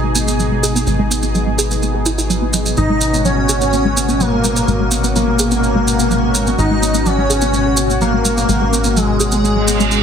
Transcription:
0.00 0.85 G#1 medium
0.00 10.03 G#2 medium
0.00 10.03 B2 medium
0.00 10.03 G#3 medium
0.00 0.12 G#3 medium
0.00 2.73 D#4 medium
0.00 2.76 G#4 medium
0.15 0.27 B3 medium
0.15 maracas medium
0.28 0.35 B3 medium
0.28 maracas soft
0.39 0.47 F#3 medium
0.39 maracas soft
0.52 0.56 G#3 medium
0.63 0.71 G#4 loud
0.63 maracas medium
0.75 0.80 B3 medium
0.75 maracas medium
0.87 2.75 G#1 medium
0.87 0.95 G#3 medium
0.87 maracas soft
0.99 1.07 G#3 medium
1.11 1.22 B3 medium
1.11 maracas medium
1.23 1.28 B3 medium
1.23 maracas soft
1.35 1.43 F#3 medium
1.35 maracas soft
1.47 1.58 G#3 medium
1.58 1.67 G#4 loud
1.58 maracas medium
1.71 1.75 B3 medium
1.71 maracas soft
1.82 1.90 A#3 medium
1.82 maracas soft
1.94 2.02 G#3 medium
2.06 2.17 E4 loud
2.06 maracas medium
2.18 2.23 E4 loud
2.18 maracas soft
2.30 2.38 F#3 medium
2.30 maracas soft
2.42 2.47 B3 medium
2.53 2.62 F#3 medium
2.53 maracas medium
2.66 2.74 G#3 medium
2.66 maracas medium
2.77 4.66 G#1 medium
2.77 2.86 G#3 medium
2.77 10.03 C#4 medium
2.77 3.21 D#4 medium
2.77 10.03 F#4 medium
2.77 3.21 D#5 loud
2.77 maracas soft
2.90 2.97 G#3 medium
3.01 3.12 B3 medium
3.01 maracas medium
3.13 3.18 B3 medium
3.13 maracas soft
3.25 3.33 F#3 medium
3.25 4.22 C#4 loud
3.25 4.22 C#5 loud
3.25 maracas soft
3.37 3.48 G#3 medium
3.49 3.57 G#4 loud
3.49 maracas medium
3.61 3.66 B3 medium
3.61 maracas medium
3.73 3.81 A#3 medium
3.73 maracas soft
3.85 3.93 G#3 medium
3.96 4.08 B3 medium
3.96 maracas medium
4.09 4.16 B3 medium
4.09 maracas soft
4.20 4.28 F#3 medium
4.20 5.06 A#3 medium
4.20 5.06 A#4 medium
4.20 maracas soft
4.33 4.37 G#3 medium
4.44 4.56 G#3 medium
4.44 maracas medium
4.56 4.61 B3 medium
4.56 maracas medium
4.68 6.56 G#1 medium
4.68 4.76 G#3 medium
4.68 maracas soft
4.80 4.88 G#3 medium
4.91 5.03 B3 medium
4.91 maracas medium
5.04 5.09 B3 medium
5.04 maracas soft
5.16 5.24 F#3 medium
5.16 6.49 A#3 loud
5.16 6.49 A#4 loud
5.16 maracas soft
5.28 5.39 G#3 medium
5.39 5.47 G#4 loud
5.39 maracas medium
5.51 5.56 B3 medium
5.51 maracas soft
5.63 5.71 A#3 medium
5.63 maracas soft
5.75 5.83 G#3 medium
5.87 5.98 B3 medium
5.87 maracas medium
5.99 6.07 B3 medium
5.99 maracas soft
6.11 6.19 F#3 medium
6.11 maracas soft
6.23 6.28 G#3 medium
6.35 6.46 G#3 medium
6.35 maracas medium
6.47 6.51 B3 medium
6.47 maracas soft
6.58 8.47 G#1 medium
6.58 6.67 G#3 medium
6.58 7.07 D#4 loud
6.58 7.07 D#5 loud
6.58 maracas soft
6.71 6.78 G#3 loud
6.82 6.93 B3 medium
6.82 maracas medium
6.94 6.99 B3 medium
6.94 maracas soft
7.06 7.14 F#3 medium
7.06 7.92 C#4 loud
7.06 7.92 C#5 loud
7.06 maracas soft
7.18 7.29 G#3 medium
7.30 7.38 G#4 loud
7.30 maracas medium
7.41 7.47 B3 medium
7.41 maracas soft
7.54 7.62 A#3 medium
7.54 maracas soft
7.66 7.74 G#3 medium
7.77 7.89 B3 medium
7.77 maracas medium
7.90 7.97 B3 medium
7.90 maracas soft
8.01 8.09 F#3 medium
8.01 8.98 A#3 loud
8.01 8.98 A#4 loud
8.01 maracas soft
8.13 8.18 G#3 medium
8.25 8.37 G#3 medium
8.25 maracas medium
8.37 8.42 B3 medium
8.37 maracas soft
8.49 10.03 G#1 medium
8.49 8.57 G#3 medium
8.49 maracas soft
8.61 8.69 G#3 medium
8.73 8.84 B3 medium
8.73 maracas medium
8.84 8.90 B3 medium
8.84 maracas soft
8.96 9.05 F#3 medium
8.96 10.03 G#3 loud
8.96 10.03 G#4 loud
8.96 maracas soft
9.09 9.20 G#3 medium
9.20 9.28 G#4 loud
9.20 maracas medium
9.32 9.37 B3 medium
9.32 maracas soft
9.44 9.52 A#3 medium
9.44 reverse cymbal medium
9.44 maracas soft
9.56 9.64 G#3 medium
9.68 9.76 B3 medium
9.68 maracas medium
9.80 9.88 G#3 medium
9.80 maracas soft
9.91 10.03 E4 medium
9.91 maracas soft

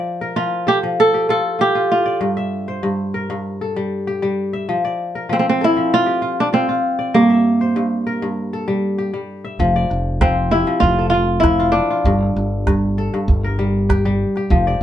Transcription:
0.00 0.35 F3 medium
0.00 0.56 G4 medium
0.00 1.02 D5 medium
0.00 0.42 E5 medium
0.21 0.73 A#4 medium
0.36 0.82 F3 medium
0.36 1.88 F4 medium
0.67 0.76 G4 medium
0.67 1.99 A4 medium
0.83 2.27 F3 medium
1.00 1.30 A4 medium
1.14 2.55 G4 medium
1.29 1.58 F4 medium
1.29 2.62 A4 medium
1.59 1.75 F4 medium
1.59 3.02 G4 medium
1.75 2.43 F4 medium
1.92 3.43 F4 medium
2.06 3.16 D5 medium
2.21 2.82 G2 medium
2.37 3.40 E5 medium
2.68 3.87 C5 medium
2.83 3.29 G2 medium
3.14 3.67 A#4 medium
3.30 4.73 G2 medium
3.61 4.93 A4 medium
3.76 4.21 G3 medium
4.07 5.49 G4 medium
4.22 4.73 G3 medium
4.53 5.35 E5 medium
4.69 5.28 F3 medium
4.85 5.95 D5 medium
5.15 5.67 A#4 medium
5.29 5.75 F3 medium
5.29 5.39 C4 medium
5.39 5.49 C4 medium
5.49 6.53 C4 medium
5.61 6.00 E4 medium
5.61 6.93 A4 medium
5.77 7.19 F3 medium
5.94 7.45 F4 medium
6.06 7.47 G4 medium
6.22 6.52 F4 medium
6.40 6.46 D4 medium
6.53 8.34 C4 medium
6.53 6.68 F4 medium
6.69 7.36 F4 medium
6.99 8.10 D5 medium
7.14 7.75 G2 medium
7.14 9.07 A#3 medium
7.30 8.33 E5 medium
7.61 8.80 C5 medium
7.76 8.21 G2 medium
8.07 8.59 A#4 medium
8.22 9.65 G2 medium
8.53 9.85 A4 medium
8.68 9.12 G3 medium
8.98 10.40 G4 medium
9.14 9.65 G3 medium
9.45 10.27 E5 medium
9.59 9.84 F1 loud
9.59 10.20 F3 medium
9.59 calabash thump medium
9.76 10.87 D5 medium
9.90 10.63 F1 medium
9.90 calabash click soft
10.21 10.66 F3 medium
10.21 12.01 C4 medium
10.21 calabash thump medium
10.21 calabash click medium
10.51 10.86 E4 medium
10.51 11.93 G4 medium
10.67 11.43 F3 medium
10.67 calabash click soft
10.80 11.79 F1 medium
10.80 11.09 F4 medium
10.80 calabash thump medium
10.99 12.30 A4 medium
11.10 11.46 F4 medium
11.14 11.59 F4 medium
11.40 12.97 E4 medium
11.40 calabash thump medium
11.40 calabash click medium
11.45 12.11 F3 medium
11.59 11.90 F4 medium
11.59 calabash click soft
11.72 13.40 D4 medium
11.90 13.42 F4 medium
11.90 calabash click soft
12.04 12.30 G1 loud
12.04 12.66 G2 medium
12.04 calabash thump medium
12.36 13.08 G1 medium
12.36 calabash click soft
12.67 13.13 G2 medium
12.67 calabash thump medium
12.67 calabash click medium
12.98 13.50 A4 medium
13.14 14.56 G2 medium
13.14 calabash click soft
13.28 14.24 G1 medium
13.28 calabash thump medium
13.44 14.72 A#4 medium
13.59 14.04 G3 medium
13.89 14.36 G4 medium
13.89 calabash thump medium
13.89 calabash click medium
14.05 14.56 G3 medium
14.05 calabash click soft
14.36 14.83 G4 medium
14.36 calabash click soft
14.50 14.75 F1 loud
14.50 14.83 F3 medium
14.50 calabash thump medium
14.67 14.83 D5 medium

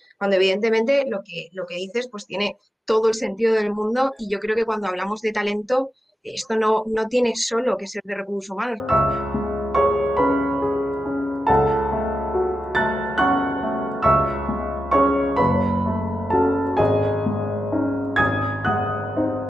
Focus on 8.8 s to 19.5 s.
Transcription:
8.80 8.94 C4 soft
8.80 8.94 G#4 soft
8.80 8.94 C#5 medium
8.80 8.94 F#5 soft
8.80 8.94 G#5 medium
8.80 8.90 C#6 medium
8.80 8.94 D#6 medium
8.80 8.90 F#6 medium
8.80 8.94 G#6 medium
8.89 11.45 C#2 medium
8.89 9.72 E5 medium
8.89 9.72 C#6 medium
8.89 9.75 E6 medium
9.34 10.02 G#3 soft
9.75 10.45 G#4 medium
9.75 10.16 C#5 medium
9.75 10.18 C#6 medium
10.17 10.88 C#4 medium
10.17 11.44 B4 medium
10.17 11.47 B5 medium
10.62 11.31 G#4 medium
11.06 11.49 C#4 soft
11.47 14.00 C#2 medium
11.47 12.72 A4 medium
11.47 12.72 F#5 medium
11.47 12.75 A5 medium
11.92 12.59 A3 soft
12.34 13.02 F#4 soft
12.75 13.45 A3 soft
12.75 13.16 A5 medium
12.75 13.16 F#6 medium
12.75 13.18 A6 medium
13.18 13.87 C#4 medium
13.18 14.00 F#5 medium
13.18 14.00 C#6 medium
13.18 14.04 F#6 medium
13.63 14.05 A3 medium
14.03 15.35 C#2 medium
14.03 14.89 E5 medium
14.03 14.89 C#6 medium
14.03 14.92 E6 medium
14.49 15.20 G#3 soft
14.91 15.35 C#4 soft
14.91 15.36 G#4 medium
14.91 15.35 C#5 medium
14.91 15.38 C#6 medium
15.36 16.76 F#1 medium
15.36 16.28 B4 medium
15.36 16.31 B5 medium
15.86 16.61 A3 soft
16.30 16.76 C#4 soft
16.30 16.76 F#4 soft
16.30 16.76 A4 medium
16.30 16.78 A5 medium
16.77 18.15 G#1 medium
16.77 18.14 G#4 medium
16.77 18.14 D#5 medium
16.77 18.16 G#5 medium
17.26 18.00 G#3 soft
17.72 18.15 C#4 soft
17.72 18.15 D#4 soft
18.16 19.49 G#1 medium
18.16 18.64 G#5 medium
18.16 18.63 D#6 medium
18.16 18.66 G#6 medium
18.65 19.46 G#3 soft
18.65 19.49 F#5 medium
18.65 19.49 D#6 medium
18.65 19.49 F#6 medium
19.16 19.49 C4 soft
19.16 19.49 D#4 soft

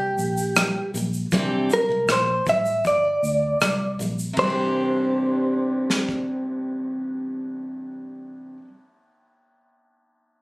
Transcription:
0.00 0.11 C2 medium
0.00 0.90 G4 medium
0.18 0.80 A#1 medium
0.18 shaker soft
0.37 shaker soft
0.56 0.86 C3 medium
0.56 0.87 E3 medium
0.56 0.88 G3 medium
0.56 cross-stick medium
0.56 shaker medium
0.94 1.25 A#1 medium
0.94 1.25 C3 medium
0.94 1.25 E3 medium
0.94 1.26 G3 medium
0.94 shaker soft
1.14 shaker soft
1.32 1.63 C2 medium
1.32 1.69 C3 medium
1.32 1.70 E3 medium
1.32 1.71 G3 medium
1.32 1.71 C4 medium
1.32 1.71 D4 medium
1.32 1.71 G4 medium
1.32 kick medium
1.32 shaker medium
1.70 1.87 C3 soft
1.70 1.89 E3 soft
1.70 1.90 G3 medium
1.70 2.11 A#4 medium
1.70 shaker soft
1.89 2.05 C2 medium
1.89 2.19 C3 soft
1.89 2.20 E3 soft
1.89 2.21 G3 soft
2.08 2.39 A#1 medium
2.08 cross-stick medium
2.08 shaker soft
2.12 2.46 C5 medium
2.46 2.85 A1 medium
2.46 2.77 C3 soft
2.46 2.78 E3 medium
2.46 2.79 G3 medium
2.46 2.87 E5 medium
2.46 kick medium
2.46 shaker soft
2.65 shaker soft
2.85 3.16 G1 medium
2.85 3.96 D5 medium
2.85 kick medium
2.85 shaker medium
3.23 3.54 D2 medium
3.23 shaker soft
3.61 3.92 C2 medium
3.61 3.91 C3 soft
3.61 3.92 E3 soft
3.61 3.93 G3 medium
3.61 cross-stick medium
3.61 shaker medium
3.99 4.31 A#1 medium
3.99 4.30 C3 soft
3.99 4.30 E3 medium
3.99 4.31 G3 medium
3.99 shaker soft
4.19 shaker soft
4.33 8.57 C3 medium
4.33 kick medium
4.33 ride medium
4.38 8.57 C2 medium
4.38 8.61 E3 medium
4.38 8.64 G3 medium
4.38 8.59 C5 medium
4.44 8.67 C4 medium
4.44 8.70 D4 medium
4.50 8.74 G4 medium
5.90 snare soft
6.09 kick medium

